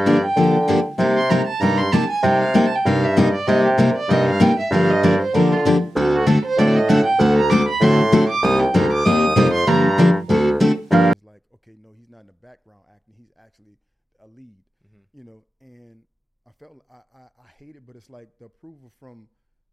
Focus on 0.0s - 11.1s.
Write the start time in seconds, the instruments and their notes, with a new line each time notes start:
Already playing: bassoon G2
0.06 steel-string acoustic guitar D3 F3 A#3 D4 G4, violin D5
0.25 violin G5
0.36 bassoon D3, steel-string acoustic guitar D3 F3 A#3 D4 G4
0.68 steel-string acoustic guitar D3 F3 A#3 D4 G4
0.98 steel-string acoustic guitar C3 G3 A#3 D#4 G4, bassoon C3
1.17 violin C6
1.30 steel-string acoustic guitar C3 G3 A#3 D#4 G4, violin A#5
1.47 violin A5
1.60 bassoon G2, steel-string acoustic guitar C3 G3 A#3 D#4 G4, violin A#5
1.78 violin C6
1.92 steel-string acoustic guitar C3 G3 A#3 D#4 G4, violin A5
2.10 violin G#5
2.23 bassoon C3, steel-string acoustic guitar C3 G3 A#3 D#4 G4, violin G5
2.41 violin F5
2.54 steel-string acoustic guitar C3 G3 A#3 D#4 G4, violin G5
2.66 violin A5
2.75 violin G5
2.85 bassoon G2, steel-string acoustic guitar C3 G3 A#3 D#4 G4, violin F5
3.04 violin E5
3.16 steel-string acoustic guitar C3 G3 A#3 D#4 G4, violin D#5
3.34 violin D5
3.47 bassoon C3, steel-string acoustic guitar C3 G3 A#3 D#4 G4, violin D#5
3.65 violin G4
3.77 steel-string acoustic guitar C3 G3 A#3 D#4 G4, violin A#4
3.96 violin D5
4.09 bassoon G2, steel-string acoustic guitar C3 G3 A#3 D#4 G4, violin D#5
4.28 violin F5
4.40 steel-string acoustic guitar C3 G3 A#3 D#4 G4, violin G5
4.59 violin E5
4.71 bassoon G2, steel-string acoustic guitar D3 F3 A#3 D4 G4, violin F5
4.90 violin D#5
5.03 steel-string acoustic guitar D3 F3 A#3 D4 G4, violin D5
5.21 violin C5
5.34 bassoon D3, steel-string acoustic guitar D3 F3 A#3 D4 G4, violin A#4
5.52 violin F4
5.65 steel-string acoustic guitar D3 F3 A#3 D4 G4
5.95 bassoon D2, steel-string acoustic guitar D3 A3 C4 F#4 A4
6.15 violin F#4
6.26 steel-string acoustic guitar D3 A3 C4 F#4 A4, violin A4
6.45 violin C5
6.57 bassoon A2, steel-string acoustic guitar D3 A3 C4 F#4 A4, violin D5
6.75 violin D#5
6.88 steel-string acoustic guitar D3 A3 C4 F#4 A4, violin F#5
7.06 violin G5
7.19 bassoon D2, steel-string acoustic guitar D3 A3 C4 F#4 A4, violin F#5
7.37 violin A#5
7.50 steel-string acoustic guitar D3 A3 C4 F#4 A4, violin D6
7.68 violin B5
7.80 bassoon A2, steel-string acoustic guitar D3 A3 C4 F#4 A4, violin C6
8.12 steel-string acoustic guitar D3 A3 C4 F#4 A4
8.29 violin D6
8.43 bassoon C2, steel-string acoustic guitar C3 G3 A#3 D#4 G4, violin D#6
8.62 violin G5
8.74 bassoon D2, steel-string acoustic guitar C3 G3 A#3 D#4 G4, violin A#5
8.92 violin D6
9.05 bassoon D#2, steel-string acoustic guitar C3 G3 A#3 D#4 G4, violin D#6
9.36 bassoon F2, steel-string acoustic guitar C3 G3 A#3 D#4 G4
9.53 violin C6
9.67 bassoon G2, steel-string acoustic guitar D3 F3 A#3 D4 G4, violin A#5
9.98 steel-string acoustic guitar D3 F3 A#3 D4 G4
10.29 bassoon D2, steel-string acoustic guitar D3 A3 C4 F#4 A4
10.60 steel-string acoustic guitar D3 A3 C4 F#4 A4
10.91 bassoon G2, steel-string acoustic guitar D3 F3 A#3 D4 G4, violin A#4, accordion F5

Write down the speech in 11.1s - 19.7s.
It's like okay, no, he's not in the background acting. He's actually a lead, Mhm. you know. And I felt I, I I hate it, but it's like the approval from